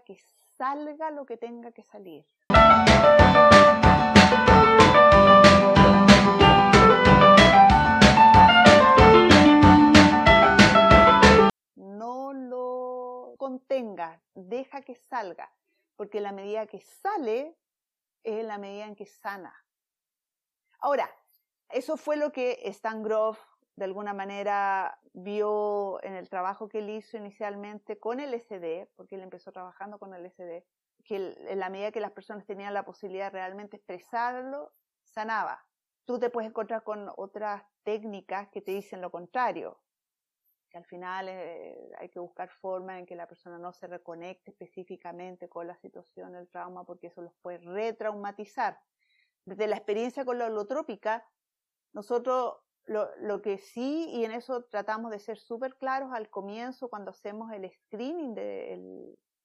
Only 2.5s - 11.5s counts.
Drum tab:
HH |o-o-o---|o---o-o-|o---o-o-|o-o-o---|
SD |--o---o-|--o---o-|--o---o-|--o---o-|
BD |o---o---|o---o---|o---o---|o---o---|

HH |o-o-o---|o-o-o---|o---o---|
SD |--o---o-|--o---o-|--o---o-|
BD |o---o---|o---o---|o---o---|